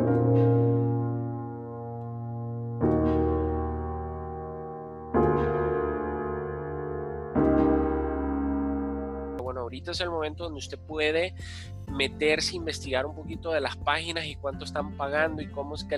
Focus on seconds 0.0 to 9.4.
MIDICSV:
0, 0, Header, 1, 2, 480
1, 0, Start_track
1, 0, Key_signature, -6, "minor"
1, 0, Tempo, 500000
1, 9015, End_track
2, 0, Start_track
2, 0, Title_t, "Upright piano"
2, 0, Program_c, 0, 0
2, 0, Control_c, 0, 64, 127
2, 0, Note_on_c, 0, 41, 34
2, 0, Note_on_c, 0, 46, 37
2, 0, Note_on_c, 0, 57, 28
2, 0, Note_on_c, 0, 63, 27
2, 0, Note_on_c, 0, 66, 34
2, 0, Note_on_c, 0, 72, 43
2, 0, Note_on_c, 0, 73, 42
2, 45, Note_on_c, 0, 58, 29
2, 60, Note_on_c, 0, 61, 27
2, 70, Note_on_c, 0, 65, 28
2, 71, Note_on_c, 0, 70, 44
2, 104, Control_c, 0, 64, 0
2, 107, Note_off_c, 0, 66, 0
2, 108, Note_off_c, 0, 72, 0
2, 109, Note_off_c, 0, 57, 0
2, 111, Note_off_c, 0, 73, 0
2, 112, Note_off_c, 0, 41, 0
2, 114, Note_off_c, 0, 63, 0
2, 313, Control_c, 0, 64, 127
2, 1879, Note_off_c, 0, 70, 0
2, 2659, Note_off_c, 0, 46, 0
2, 2686, Note_off_c, 0, 58, 0
2, 2693, Note_off_c, 0, 61, 0
2, 2695, Note_on_c, 0, 39, 45
2, 2698, Note_off_c, 0, 65, 0
2, 2709, Note_on_c, 0, 58, 38
2, 2716, Note_on_c, 0, 63, 37
2, 2723, Note_on_c, 0, 66, 35
2, 2762, Control_c, 0, 64, 0
2, 2910, Control_c, 0, 64, 127
2, 4907, Note_off_c, 0, 39, 0
2, 4914, Note_off_c, 0, 58, 0
2, 4917, Note_off_c, 0, 63, 0
2, 4921, Note_off_c, 0, 66, 0
2, 4934, Note_on_c, 0, 38, 51
2, 4937, Note_on_c, 0, 58, 38
2, 4949, Note_on_c, 0, 65, 42
2, 4958, Note_on_c, 0, 68, 39
2, 4986, Control_c, 0, 64, 0
2, 5130, Control_c, 0, 64, 127
2, 7040, Note_off_c, 0, 38, 0
2, 7041, Note_off_c, 0, 58, 0
2, 7047, Note_off_c, 0, 65, 0
2, 7051, Note_off_c, 0, 68, 0
2, 7057, Note_on_c, 0, 37, 50
2, 7067, Note_on_c, 0, 58, 43
2, 7079, Note_on_c, 0, 63, 48
2, 7085, Note_on_c, 0, 67, 42
2, 7112, Control_c, 0, 64, 0
2, 7251, Control_c, 0, 64, 127
2, 9015, Note_off_c, 0, 37, 0
2, 9015, Note_off_c, 0, 58, 0
2, 9015, Note_off_c, 0, 63, 0
2, 9015, Note_off_c, 0, 67, 0
2, 9015, End_track
0, 0, End_of_file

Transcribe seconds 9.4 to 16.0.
Bueno, ahorita es el momento donde usted puede meterse, investigar un poquito de las páginas y cuánto están pagando y cómo es que